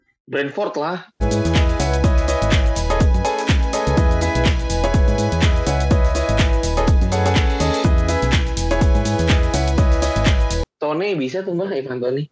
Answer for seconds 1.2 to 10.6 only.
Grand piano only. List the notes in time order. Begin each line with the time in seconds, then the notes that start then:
Already playing: E4 G#4 B4 C#5
1.55 E4 G#4 B4 D#5
1.80 E4 B4 C#5 F#5
2.04 E4 B4 C#5 D#5
2.28 E4 B4 C#5 D#5
2.90 G#4 A4 C#5 D#5
3.25 G#4 A4 C#5 G#5
3.73 G#4 A4 C#5 D#5
3.97 E4 G#4 B4 D#5
4.22 E4 G#4 B4 E5
4.84 E4 G#4 B4 C#5
5.42 E4 G#4 B4 D#5
5.67 E4 B4 C#5 F#5
5.91 E4 B4 C#5 D#5
6.15 E4 B4 C#5 D#5
6.77 G#4 A4 C#5 D#5
7.12 G#4 A4 C#5 F#5
7.26 G#4 A4 C#5 F#5
7.60 G#4 A4 C#5 D#5
7.84 E4 G#4 B4 D#5
8.09 E4 G#4 B4 E5
8.71 E4 G#4 B4 C#5
9.30 E4 G#4 B4 D#5
9.54 E4 B4 C#5 F#5
9.78 E4 B4 C#5 D#5
10.02 E4 B4 C#5 D#5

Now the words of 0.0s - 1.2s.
Brentford lah.